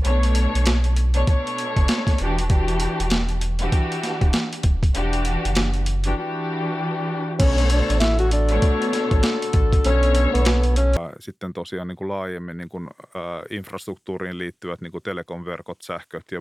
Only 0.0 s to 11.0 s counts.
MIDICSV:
0, 0, Header, 1, 6, 480
1, 0, Start_track
1, 0, Key_signature, 2, "minor"
1, 0, Tempo, 612245
1, 40, Time_signature, 4, 2, 24, 8
1, 8598, End_track
2, 0, Start_track
2, 0, Title_t, "Saxophone section"
2, 0, Program_c, 0, 65
2, 5812, Note_on_c, 0, 50, 93
2, 5812, Note_on_c, 0, 69, 102
2, 5813, Note_on_c, 0, 66, 90
2, 8598, Note_off_c, 0, 50, 0
2, 8598, Note_off_c, 0, 66, 0
2, 8598, Note_off_c, 0, 69, 0
2, 8598, End_track
3, 0, Start_track
3, 0, Title_t, "String section"
3, 0, Program_c, 1, 48
3, 32, Note_on_c, 1, 47, 96
3, 37, Note_on_c, 1, 57, 90
3, 41, Note_on_c, 1, 62, 95
3, 43, Note_on_c, 1, 73, 118
3, 710, Note_off_c, 1, 47, 0
3, 713, Note_off_c, 1, 57, 0
3, 714, Note_off_c, 1, 62, 0
3, 715, Note_off_c, 1, 73, 0
3, 895, Note_on_c, 1, 47, 92
3, 898, Note_on_c, 1, 57, 86
3, 901, Note_on_c, 1, 62, 92
3, 905, Note_on_c, 1, 73, 104
3, 988, Note_off_c, 1, 47, 0
3, 992, Note_off_c, 1, 57, 0
3, 995, Note_off_c, 1, 62, 0
3, 998, Note_off_c, 1, 73, 0
3, 998, Note_on_c, 1, 47, 98
3, 1001, Note_on_c, 1, 57, 88
3, 1004, Note_on_c, 1, 62, 87
3, 1008, Note_on_c, 1, 73, 106
3, 1719, Note_off_c, 1, 47, 0
3, 1721, Note_off_c, 1, 57, 0
3, 1722, Note_off_c, 1, 62, 0
3, 1724, Note_off_c, 1, 73, 0
3, 1727, Note_on_c, 1, 52, 97
3, 1731, Note_on_c, 1, 62, 91
3, 1735, Note_on_c, 1, 66, 88
3, 1739, Note_on_c, 1, 67, 105
3, 1941, Note_off_c, 1, 52, 0
3, 1944, Note_off_c, 1, 62, 0
3, 1947, Note_off_c, 1, 66, 0
3, 1951, Note_off_c, 1, 67, 0
3, 1951, Note_on_c, 1, 52, 101
3, 1954, Note_on_c, 1, 62, 93
3, 1957, Note_on_c, 1, 66, 89
3, 1961, Note_on_c, 1, 67, 113
3, 2629, Note_off_c, 1, 52, 0
3, 2631, Note_off_c, 1, 62, 0
3, 2632, Note_off_c, 1, 66, 0
3, 2634, Note_off_c, 1, 67, 0
3, 2822, Note_on_c, 1, 52, 105
3, 2825, Note_on_c, 1, 62, 85
3, 2830, Note_on_c, 1, 66, 94
3, 2832, Note_on_c, 1, 67, 111
3, 3585, Note_off_c, 1, 52, 0
3, 3587, Note_off_c, 1, 62, 0
3, 3589, Note_off_c, 1, 66, 0
3, 3590, Note_off_c, 1, 67, 0
3, 3880, Note_on_c, 1, 52, 92
3, 3885, Note_on_c, 1, 62, 93
3, 3887, Note_on_c, 1, 66, 92
3, 3892, Note_on_c, 1, 67, 113
3, 4554, Note_off_c, 1, 52, 0
3, 4556, Note_off_c, 1, 62, 0
3, 4558, Note_off_c, 1, 66, 0
3, 4560, Note_off_c, 1, 67, 0
3, 4744, Note_on_c, 1, 52, 82
3, 4748, Note_on_c, 1, 62, 86
3, 4751, Note_on_c, 1, 66, 80
3, 4755, Note_on_c, 1, 67, 101
3, 4823, Note_off_c, 1, 52, 0
3, 4826, Note_off_c, 1, 62, 0
3, 4829, Note_off_c, 1, 66, 0
3, 4832, Note_on_c, 1, 52, 96
3, 4834, Note_off_c, 1, 67, 0
3, 4835, Note_on_c, 1, 62, 90
3, 4839, Note_on_c, 1, 66, 88
3, 4843, Note_on_c, 1, 67, 107
3, 5735, Note_off_c, 1, 52, 0
3, 5736, Note_off_c, 1, 62, 0
3, 5738, Note_off_c, 1, 66, 0
3, 5740, Note_off_c, 1, 67, 0
3, 5809, Note_on_c, 1, 47, 100
3, 5812, Note_on_c, 1, 57, 100
3, 5816, Note_on_c, 1, 50, 95
3, 5821, Note_on_c, 1, 73, 113
3, 6479, Note_off_c, 1, 47, 0
3, 6480, Note_off_c, 1, 57, 0
3, 6482, Note_off_c, 1, 50, 0
3, 6484, Note_off_c, 1, 73, 0
3, 6663, Note_on_c, 1, 47, 105
3, 6666, Note_on_c, 1, 57, 98
3, 6670, Note_on_c, 1, 62, 96
3, 6674, Note_on_c, 1, 73, 112
3, 7426, Note_off_c, 1, 47, 0
3, 7427, Note_off_c, 1, 57, 0
3, 7429, Note_off_c, 1, 62, 0
3, 7431, Note_off_c, 1, 73, 0
3, 7715, Note_on_c, 1, 47, 98
3, 7719, Note_on_c, 1, 57, 93
3, 7724, Note_on_c, 1, 50, 95
3, 7726, Note_on_c, 1, 73, 126
3, 8391, Note_off_c, 1, 47, 0
3, 8394, Note_off_c, 1, 57, 0
3, 8396, Note_off_c, 1, 50, 0
3, 8397, Note_off_c, 1, 73, 0
3, 8598, End_track
4, 0, Start_track
4, 0, Title_t, "Tenor saxophone"
4, 0, Program_c, 2, 66
4, 5792, Note_on_c, 2, 61, 94
4, 6012, Note_off_c, 2, 61, 0
4, 6041, Note_on_c, 2, 62, 74
4, 6256, Note_off_c, 2, 62, 0
4, 6268, Note_on_c, 2, 64, 81
4, 6403, Note_off_c, 2, 64, 0
4, 6422, Note_on_c, 2, 66, 79
4, 6509, Note_off_c, 2, 66, 0
4, 6526, Note_on_c, 2, 62, 80
4, 6885, Note_off_c, 2, 62, 0
4, 7725, Note_on_c, 2, 61, 94
4, 8084, Note_off_c, 2, 61, 0
4, 8100, Note_on_c, 2, 59, 78
4, 8417, Note_off_c, 2, 59, 0
4, 8443, Note_on_c, 2, 61, 89
4, 8598, Note_off_c, 2, 61, 0
4, 8598, End_track
5, 0, Start_track
5, 0, Title_t, "Sub bass"
5, 0, Program_c, 3, 38
5, 42, Note_on_c, 3, 35, 106
5, 368, Note_off_c, 3, 35, 0
5, 427, Note_on_c, 3, 35, 97
5, 972, Note_off_c, 3, 35, 0
5, 1385, Note_on_c, 3, 30, 89
5, 1466, Note_off_c, 3, 30, 0
5, 1723, Note_on_c, 3, 28, 89
5, 2253, Note_off_c, 3, 28, 0
5, 2346, Note_on_c, 3, 28, 89
5, 2892, Note_off_c, 3, 28, 0
5, 3305, Note_on_c, 3, 26, 87
5, 3386, Note_off_c, 3, 26, 0
5, 3638, Note_on_c, 3, 26, 102
5, 3843, Note_off_c, 3, 26, 0
5, 3884, Note_on_c, 3, 28, 108
5, 4210, Note_off_c, 3, 28, 0
5, 4269, Note_on_c, 3, 30, 92
5, 4814, Note_off_c, 3, 30, 0
5, 5802, Note_on_c, 3, 35, 112
5, 6128, Note_off_c, 3, 35, 0
5, 6188, Note_on_c, 3, 33, 94
5, 6733, Note_off_c, 3, 33, 0
5, 7146, Note_on_c, 3, 33, 90
5, 7227, Note_off_c, 3, 33, 0
5, 7479, Note_on_c, 3, 33, 92
5, 7684, Note_off_c, 3, 33, 0
5, 7724, Note_on_c, 3, 35, 107
5, 8049, Note_off_c, 3, 35, 0
5, 8109, Note_on_c, 3, 35, 92
5, 8598, Note_off_c, 3, 35, 0
5, 8598, End_track
6, 0, Start_track
6, 0, Title_t, "Drums"
6, 37, Note_on_c, 9, 42, 81
6, 115, Note_off_c, 9, 42, 0
6, 183, Note_on_c, 9, 42, 54
6, 261, Note_off_c, 9, 42, 0
6, 274, Note_on_c, 9, 42, 87
6, 352, Note_off_c, 9, 42, 0
6, 434, Note_on_c, 9, 42, 60
6, 512, Note_off_c, 9, 42, 0
6, 514, Note_on_c, 9, 42, 94
6, 524, Note_on_c, 9, 38, 109
6, 593, Note_off_c, 9, 42, 0
6, 602, Note_off_c, 9, 38, 0
6, 658, Note_on_c, 9, 42, 51
6, 737, Note_off_c, 9, 42, 0
6, 756, Note_on_c, 9, 42, 74
6, 835, Note_off_c, 9, 42, 0
6, 893, Note_on_c, 9, 42, 53
6, 971, Note_off_c, 9, 42, 0
6, 999, Note_on_c, 9, 36, 104
6, 999, Note_on_c, 9, 42, 78
6, 1077, Note_off_c, 9, 36, 0
6, 1077, Note_off_c, 9, 42, 0
6, 1152, Note_on_c, 9, 42, 48
6, 1231, Note_off_c, 9, 42, 0
6, 1242, Note_on_c, 9, 42, 72
6, 1321, Note_off_c, 9, 42, 0
6, 1384, Note_on_c, 9, 36, 97
6, 1385, Note_on_c, 9, 42, 49
6, 1462, Note_off_c, 9, 36, 0
6, 1463, Note_off_c, 9, 42, 0
6, 1476, Note_on_c, 9, 42, 96
6, 1481, Note_on_c, 9, 38, 106
6, 1554, Note_off_c, 9, 42, 0
6, 1560, Note_off_c, 9, 38, 0
6, 1621, Note_on_c, 9, 36, 86
6, 1627, Note_on_c, 9, 38, 35
6, 1627, Note_on_c, 9, 42, 54
6, 1700, Note_off_c, 9, 36, 0
6, 1705, Note_off_c, 9, 38, 0
6, 1706, Note_off_c, 9, 42, 0
6, 1712, Note_on_c, 9, 42, 81
6, 1791, Note_off_c, 9, 42, 0
6, 1870, Note_on_c, 9, 42, 59
6, 1948, Note_off_c, 9, 42, 0
6, 1958, Note_on_c, 9, 42, 83
6, 1959, Note_on_c, 9, 36, 116
6, 2036, Note_off_c, 9, 42, 0
6, 2037, Note_off_c, 9, 36, 0
6, 2102, Note_on_c, 9, 42, 52
6, 2181, Note_off_c, 9, 42, 0
6, 2193, Note_on_c, 9, 42, 85
6, 2271, Note_off_c, 9, 42, 0
6, 2352, Note_on_c, 9, 42, 60
6, 2431, Note_off_c, 9, 42, 0
6, 2433, Note_on_c, 9, 42, 92
6, 2442, Note_on_c, 9, 38, 107
6, 2511, Note_off_c, 9, 42, 0
6, 2521, Note_off_c, 9, 38, 0
6, 2576, Note_on_c, 9, 42, 49
6, 2655, Note_off_c, 9, 42, 0
6, 2676, Note_on_c, 9, 42, 71
6, 2755, Note_off_c, 9, 42, 0
6, 2813, Note_on_c, 9, 42, 51
6, 2891, Note_off_c, 9, 42, 0
6, 2919, Note_on_c, 9, 36, 99
6, 2920, Note_on_c, 9, 42, 82
6, 2997, Note_off_c, 9, 36, 0
6, 2998, Note_off_c, 9, 42, 0
6, 3072, Note_on_c, 9, 42, 47
6, 3150, Note_off_c, 9, 42, 0
6, 3163, Note_on_c, 9, 38, 33
6, 3163, Note_on_c, 9, 42, 71
6, 3241, Note_off_c, 9, 38, 0
6, 3242, Note_off_c, 9, 42, 0
6, 3304, Note_on_c, 9, 36, 95
6, 3305, Note_on_c, 9, 42, 50
6, 3382, Note_off_c, 9, 36, 0
6, 3383, Note_off_c, 9, 42, 0
6, 3395, Note_on_c, 9, 42, 93
6, 3401, Note_on_c, 9, 38, 107
6, 3473, Note_off_c, 9, 42, 0
6, 3479, Note_off_c, 9, 38, 0
6, 3549, Note_on_c, 9, 42, 54
6, 3627, Note_off_c, 9, 42, 0
6, 3633, Note_on_c, 9, 42, 79
6, 3637, Note_on_c, 9, 36, 96
6, 3711, Note_off_c, 9, 42, 0
6, 3715, Note_off_c, 9, 36, 0
6, 3784, Note_on_c, 9, 36, 96
6, 3790, Note_on_c, 9, 42, 61
6, 3863, Note_off_c, 9, 36, 0
6, 3868, Note_off_c, 9, 42, 0
6, 3878, Note_on_c, 9, 42, 83
6, 3956, Note_off_c, 9, 42, 0
6, 4022, Note_on_c, 9, 42, 52
6, 4101, Note_off_c, 9, 42, 0
6, 4115, Note_on_c, 9, 42, 83
6, 4193, Note_off_c, 9, 42, 0
6, 4274, Note_on_c, 9, 42, 61
6, 4353, Note_off_c, 9, 42, 0
6, 4354, Note_on_c, 9, 42, 91
6, 4364, Note_on_c, 9, 38, 107
6, 4432, Note_off_c, 9, 42, 0
6, 4442, Note_off_c, 9, 38, 0
6, 4497, Note_on_c, 9, 42, 50
6, 4575, Note_off_c, 9, 42, 0
6, 4596, Note_on_c, 9, 42, 73
6, 4675, Note_off_c, 9, 42, 0
6, 4733, Note_on_c, 9, 42, 52
6, 4811, Note_off_c, 9, 42, 0
6, 5798, Note_on_c, 9, 42, 85
6, 5800, Note_on_c, 9, 36, 122
6, 5800, Note_on_c, 9, 49, 99
6, 5877, Note_off_c, 9, 42, 0
6, 5878, Note_off_c, 9, 36, 0
6, 5879, Note_off_c, 9, 49, 0
6, 5944, Note_on_c, 9, 42, 57
6, 6022, Note_off_c, 9, 42, 0
6, 6035, Note_on_c, 9, 42, 86
6, 6113, Note_off_c, 9, 42, 0
6, 6194, Note_on_c, 9, 42, 62
6, 6272, Note_off_c, 9, 42, 0
6, 6275, Note_on_c, 9, 42, 94
6, 6285, Note_on_c, 9, 38, 105
6, 6354, Note_off_c, 9, 42, 0
6, 6363, Note_off_c, 9, 38, 0
6, 6418, Note_on_c, 9, 42, 50
6, 6497, Note_off_c, 9, 42, 0
6, 6518, Note_on_c, 9, 42, 75
6, 6596, Note_off_c, 9, 42, 0
6, 6653, Note_on_c, 9, 42, 54
6, 6731, Note_off_c, 9, 42, 0
6, 6759, Note_on_c, 9, 42, 81
6, 6760, Note_on_c, 9, 36, 103
6, 6838, Note_off_c, 9, 36, 0
6, 6838, Note_off_c, 9, 42, 0
6, 6913, Note_on_c, 9, 42, 50
6, 6991, Note_off_c, 9, 42, 0
6, 7003, Note_on_c, 9, 38, 35
6, 7003, Note_on_c, 9, 42, 76
6, 7081, Note_off_c, 9, 38, 0
6, 7082, Note_off_c, 9, 42, 0
6, 7144, Note_on_c, 9, 36, 97
6, 7144, Note_on_c, 9, 42, 50
6, 7222, Note_off_c, 9, 36, 0
6, 7222, Note_off_c, 9, 42, 0
6, 7235, Note_on_c, 9, 42, 93
6, 7241, Note_on_c, 9, 38, 110
6, 7314, Note_off_c, 9, 42, 0
6, 7319, Note_off_c, 9, 38, 0
6, 7388, Note_on_c, 9, 42, 55
6, 7466, Note_off_c, 9, 42, 0
6, 7473, Note_on_c, 9, 42, 82
6, 7478, Note_on_c, 9, 36, 103
6, 7552, Note_off_c, 9, 42, 0
6, 7556, Note_off_c, 9, 36, 0
6, 7625, Note_on_c, 9, 36, 100
6, 7629, Note_on_c, 9, 42, 62
6, 7703, Note_off_c, 9, 36, 0
6, 7708, Note_off_c, 9, 42, 0
6, 7718, Note_on_c, 9, 42, 85
6, 7797, Note_off_c, 9, 42, 0
6, 7863, Note_on_c, 9, 42, 57
6, 7941, Note_off_c, 9, 42, 0
6, 7955, Note_on_c, 9, 42, 92
6, 8033, Note_off_c, 9, 42, 0
6, 8115, Note_on_c, 9, 42, 61
6, 8193, Note_off_c, 9, 42, 0
6, 8194, Note_on_c, 9, 42, 91
6, 8203, Note_on_c, 9, 38, 110
6, 8272, Note_off_c, 9, 42, 0
6, 8282, Note_off_c, 9, 38, 0
6, 8338, Note_on_c, 9, 42, 51
6, 8416, Note_off_c, 9, 42, 0
6, 8438, Note_on_c, 9, 42, 75
6, 8516, Note_off_c, 9, 42, 0
6, 8573, Note_on_c, 9, 42, 54
6, 8598, Note_off_c, 9, 42, 0
6, 8598, End_track
0, 0, End_of_file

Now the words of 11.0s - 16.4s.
sitten tosiaan niin kuin laajemmin niin kuin, ää, infrastruktuuriin liittyvät niin kuin telekomverkot, sähköt ja